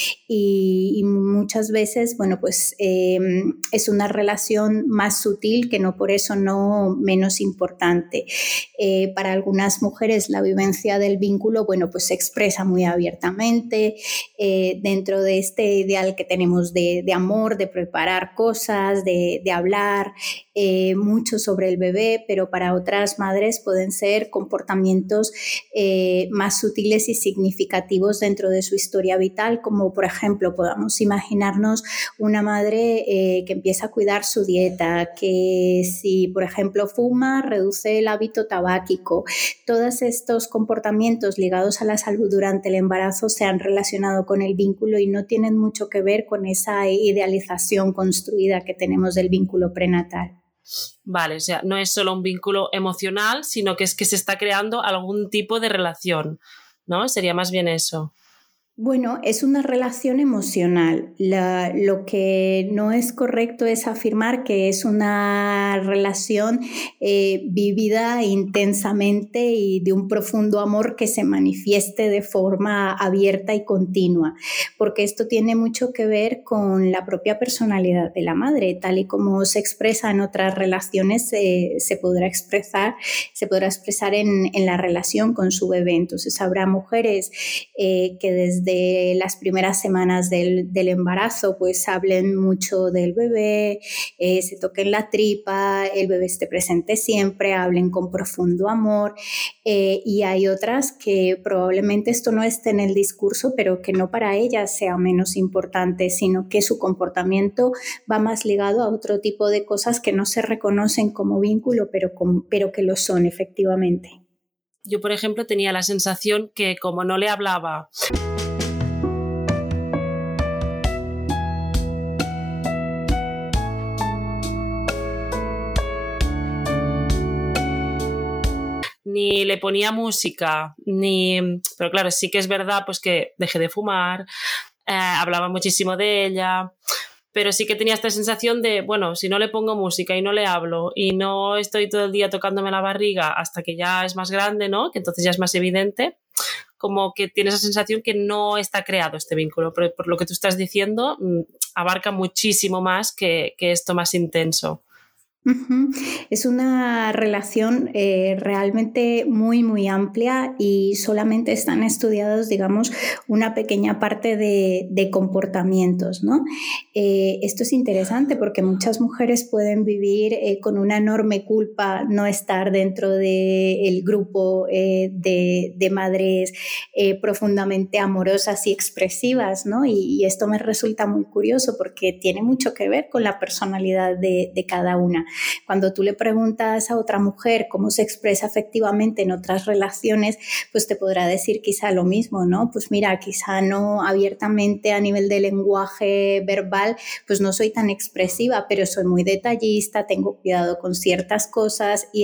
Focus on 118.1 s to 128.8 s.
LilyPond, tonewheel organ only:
\new Staff \with { instrumentName = "Tonewheel organ" } { \time 6/8 \key e \mixolydian \tempo 4. = 45 << { e''2.~ | e''2. | <e'' cis'''>2. | <a' fis'' cis'''>2. | } \\ { b'2.~ | b'2. | e'2.~ | e'2. | } >> }